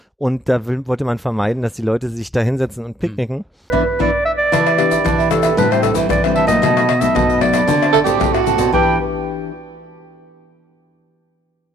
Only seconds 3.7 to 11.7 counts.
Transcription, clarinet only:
3.70 4.00 B4 medium
4.01 4.25 D5 medium
4.25 4.31 E5 medium
4.37 5.26 D5 loud
5.30 5.55 A4 medium
5.58 5.73 B4 loud
5.71 5.82 C5 medium
5.82 5.95 A4 medium
6.11 6.22 D5 medium
6.36 6.47 E5 medium
6.47 7.02 D#5 loud
7.00 7.17 E5 medium
7.16 7.41 D#5 loud
7.41 8.43 D5 medium
8.74 8.98 G5 medium

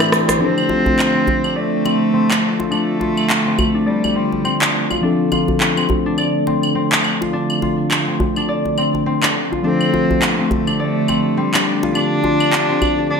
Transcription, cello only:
0.40 1.58 C4 loud
1.56 2.70 A3 medium
2.71 3.88 A3 medium
3.87 4.74 G3 medium
9.66 10.25 C4 medium
10.24 10.80 A3 medium
10.81 11.39 A3 medium
11.37 11.95 G3 medium
11.96 13.07 D4 loud
13.10 13.20 D4 medium

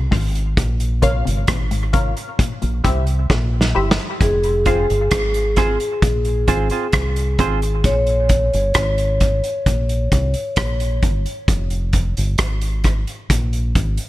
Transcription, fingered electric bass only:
0.12 0.54 G#1 loud
0.58 1.22 A#1 medium
1.27 1.47 G1 medium
1.49 2.13 G#1 medium
2.63 2.83 A#1 medium
2.85 3.27 C2 medium
3.30 3.72 A#1 medium
3.76 3.97 G1 medium
4.21 4.86 F1 loud
4.90 5.11 G1 medium
5.12 5.76 G#1 medium
6.03 6.45 A#1 medium
6.48 6.70 G#1 medium
6.94 7.36 C2 medium
7.39 7.81 G#1 medium
7.85 8.49 A#1 medium
8.54 8.74 G1 medium
8.76 9.40 G#1 medium
9.67 10.09 A#1 medium
10.12 10.34 C2 medium
10.57 11.00 A#1 medium
11.03 11.25 G1 medium
11.48 12.13 F1 loud
12.18 12.38 G1 medium
12.40 13.04 G#1 medium
13.30 13.72 A#1 medium
13.76 13.97 G#1 medium

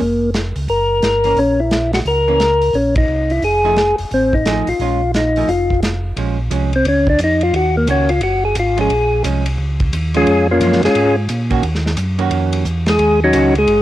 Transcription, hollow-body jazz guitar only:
1.24 1.36 E3 medium
1.24 1.36 A#3 medium
1.24 1.36 C#4 medium
2.28 2.39 E3 medium
2.28 2.39 A#3 medium
2.28 2.39 C#4 medium
3.64 3.76 F3 medium
3.64 3.76 A3 medium
3.64 3.76 D#4 medium
3.64 3.76 G#4 medium
4.46 4.66 F3 medium
4.46 4.66 A3 medium
4.46 4.66 D#4 medium
4.46 4.66 G#4 medium
4.81 5.00 G#3 medium
4.81 5.00 C#4 medium
4.81 5.00 F4 medium
5.37 5.48 F3 medium
5.37 5.48 A3 medium
5.37 5.48 D#4 soft
5.37 5.48 G#4 medium
6.17 6.37 F3 medium
6.17 6.37 G#3 soft
6.17 6.37 C#4 medium
6.51 6.70 F3 soft
6.51 6.71 G#3 medium
6.51 6.71 C#4 medium
7.88 8.07 D#3 medium
7.88 8.08 A#3 medium
7.88 8.08 C#4 soft
7.88 8.08 F#4 medium
8.77 8.88 F3 medium
8.77 8.89 G#3 medium
8.77 8.89 C#4 medium
9.24 9.44 F3 soft
9.24 9.44 G#3 medium
9.24 9.44 C#4 medium
10.15 10.26 F3 medium
10.15 10.26 G#3 medium
10.15 10.26 C#4 medium
10.62 10.81 F3 medium
10.62 10.81 G#3 medium
10.62 10.82 C#4 medium
11.50 11.62 D#3 medium
11.50 11.62 A#3 medium
11.50 11.62 C#4 medium
11.50 11.62 F#4 medium
12.18 12.63 D#3 medium
12.18 12.63 A#3 medium
12.18 12.63 C#4 medium
12.18 12.63 F#4 medium
13.33 13.53 D#3 medium
13.33 13.53 A#3 medium
13.33 13.53 C#4 medium
13.33 13.54 F#4 medium

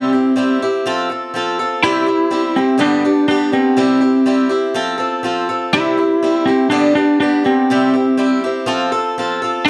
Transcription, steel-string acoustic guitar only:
0.00 0.12 C3 medium
0.00 0.13 G3 medium
0.00 0.13 C4 medium
0.00 0.12 E4 medium
0.00 0.11 G4 medium
0.12 0.35 C4 soft
0.12 0.36 E4 soft
0.12 0.37 G4 medium
0.36 0.61 G3 medium
0.36 0.61 C4 medium
0.36 0.62 E4 medium
0.36 0.61 G4 medium
0.62 0.85 C4 medium
0.62 0.86 E4 medium
0.62 0.86 G4 medium
0.86 1.10 F3 medium
0.86 1.10 C4 loud
0.86 1.10 F4 medium
0.86 1.08 A4 loud
1.10 1.34 C4 soft
1.10 1.35 F4 medium
1.10 1.34 A4 medium
1.34 1.58 F3 medium
1.34 1.59 C4 medium
1.34 1.58 F4 medium
1.34 1.58 A4 medium
1.59 1.83 C4 soft
1.59 1.84 F4 medium
1.59 1.83 A4 medium
1.83 2.07 C3 medium
1.83 2.08 G3 medium
1.83 2.07 C4 medium
1.83 2.07 E4 loud
1.83 2.05 G4 medium
2.06 2.30 C4 soft
2.06 2.31 E4 medium
2.06 2.31 G4 medium
2.31 2.56 G3 medium
2.31 2.56 C4 medium
2.31 2.56 E4 medium
2.31 2.55 G4 medium
2.56 2.78 C4 soft
2.56 2.79 E4 medium
2.56 2.78 G4 medium
2.78 3.04 G2 medium
2.78 3.04 D3 medium
2.78 3.04 G3 medium
2.78 3.04 B3 medium
2.78 3.04 D4 medium
2.78 3.03 G4 medium
3.04 3.27 G3 soft
3.04 3.27 B3 soft
3.04 3.29 D4 medium
3.04 3.29 G4 medium
3.28 3.53 G3 medium
3.28 3.52 B3 medium
3.28 3.52 D4 medium
3.28 3.51 G4 medium
3.52 3.76 G3 soft
3.52 3.77 B3 medium
3.52 3.77 D4 medium
3.52 3.77 G4 soft
3.76 4.02 C3 medium
3.76 4.02 G3 medium
3.76 4.02 C4 medium
3.76 4.00 E4 medium
3.76 3.99 G4 medium
4.01 4.25 C4 soft
4.01 4.26 E4 soft
4.01 4.26 G4 medium
4.26 4.51 G3 medium
4.26 4.50 C4 medium
4.26 4.49 E4 medium
4.26 4.48 G4 medium
4.49 4.74 C4 medium
4.49 4.75 E4 medium
4.49 4.75 G4 medium
4.74 5.00 F3 medium
4.74 4.99 C4 loud
4.74 4.98 F4 medium
4.74 4.97 A4 medium
4.98 5.23 C4 medium
4.98 5.23 F4 medium
4.98 5.23 A4 medium
5.23 5.48 F3 medium
5.23 5.49 C4 medium
5.23 5.48 F4 medium
5.23 5.48 A4 medium
5.49 5.72 C4 medium
5.49 5.73 F4 soft
5.49 5.73 A4 medium
5.73 5.98 C3 medium
5.73 5.98 G3 medium
5.73 5.98 C4 medium
5.73 5.97 E4 medium
5.73 5.96 G4 medium
5.97 6.21 C4 soft
5.97 6.23 E4 soft
5.97 6.22 G4 medium
6.23 6.47 G3 medium
6.23 6.47 C4 medium
6.23 6.47 E4 medium
6.23 6.46 G4 medium
6.47 6.71 C4 medium
6.47 6.71 E4 medium
6.47 6.71 G4 medium
6.70 6.95 G2 medium
6.70 6.96 D3 medium
6.70 6.96 G3 medium
6.70 6.95 B3 medium
6.70 6.95 D4 loud
6.70 6.94 G4 loud
6.95 7.19 G3 soft
6.95 7.21 B3 soft
6.95 7.21 D4 medium
6.95 7.20 G4 medium
7.20 7.45 G3 medium
7.20 7.44 B3 medium
7.20 7.44 D4 medium
7.20 7.43 G4 medium
7.44 7.70 G3 soft
7.44 7.70 B3 soft
7.44 7.69 D4 soft
7.44 7.69 G4 medium
7.70 7.94 C3 medium
7.70 7.95 G3 medium
7.70 7.94 C4 medium
7.70 7.94 E4 medium
7.70 7.92 G4 medium
7.93 8.17 C4 soft
7.93 8.17 E4 soft
7.93 8.18 G4 medium
8.17 8.42 G3 medium
8.17 8.43 C4 medium
8.17 8.43 E4 medium
8.17 8.43 G4 medium
8.44 8.66 C4 medium
8.44 8.67 E4 medium
8.44 8.67 G4 medium
8.66 8.91 F3 loud
8.66 8.92 C4 medium
8.66 8.92 F4 loud
8.66 8.91 A4 medium
8.92 9.17 C4 medium
8.92 9.17 F4 medium
8.92 9.16 A4 medium
9.18 9.41 F3 medium
9.18 9.42 C4 medium
9.18 9.42 F4 medium
9.18 9.41 A4 medium
9.42 9.67 C4 medium
9.42 9.67 F4 medium
9.42 9.66 A4 medium

